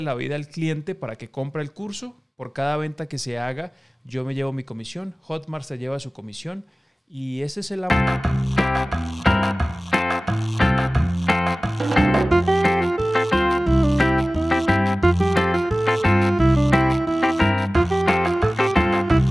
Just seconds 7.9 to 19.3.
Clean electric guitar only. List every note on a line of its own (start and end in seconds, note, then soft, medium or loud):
7.90 8.14 C4 medium
7.90 8.15 F4 medium
7.90 8.15 A4 medium
8.58 8.82 C4 medium
8.58 8.82 E4 medium
8.58 8.82 G4 medium
9.26 9.50 C4 medium
9.26 9.50 E4 medium
9.26 9.50 A#4 medium
9.93 10.17 C4 medium
9.93 10.18 F4 medium
9.93 10.18 A4 medium
10.60 10.85 C4 medium
10.60 10.85 F4 medium
10.60 10.85 A4 medium
11.28 11.53 C4 medium
11.28 11.53 F4 medium
11.28 11.53 A4 medium
11.96 12.21 C4 medium
11.96 12.21 F4 medium
11.96 12.21 A4 medium
12.64 12.83 C4 medium
12.64 12.83 F4 medium
12.64 12.83 A4 medium
13.15 13.22 C4 medium
13.15 13.22 F4 soft
13.15 13.22 A4 medium
13.32 13.56 C4 medium
13.32 13.56 F4 medium
13.32 13.57 C5 medium
14.00 14.18 C4 medium
14.00 14.19 E4 soft
14.00 14.19 G4 medium
14.51 14.58 C4 medium
14.51 14.58 E4 soft
14.51 14.58 G4 medium
14.68 14.92 C4 medium
14.68 14.93 E4 soft
14.68 14.93 G4 medium
15.36 15.54 C4 medium
15.36 15.55 F4 medium
15.36 15.55 A4 medium
15.87 15.94 C4 soft
15.87 15.94 F4 soft
15.87 15.94 A4 medium
16.04 16.28 C4 medium
16.04 16.28 F4 soft
16.04 16.28 A4 medium
16.73 16.91 C4 medium
16.73 16.91 E4 soft
16.73 16.91 G4 medium
17.23 17.29 C4 medium
17.23 17.29 E4 soft
17.23 17.30 G4 medium
17.39 17.64 C4 medium
17.39 17.64 E4 medium
17.39 17.64 A#4 medium
18.08 18.26 C4 medium
18.08 18.26 F4 medium
18.08 18.26 A4 medium
18.59 18.65 C4 medium
18.59 18.65 F4 soft
18.59 18.66 A4 medium
18.76 19.00 C4 medium
18.76 19.00 F4 medium
18.76 19.00 A4 medium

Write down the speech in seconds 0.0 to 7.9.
la vida al cliente para que compre el curso. Por cada venta que se haga, yo me llevo mi comisión, Hotmart se lleva su comisión y esa es la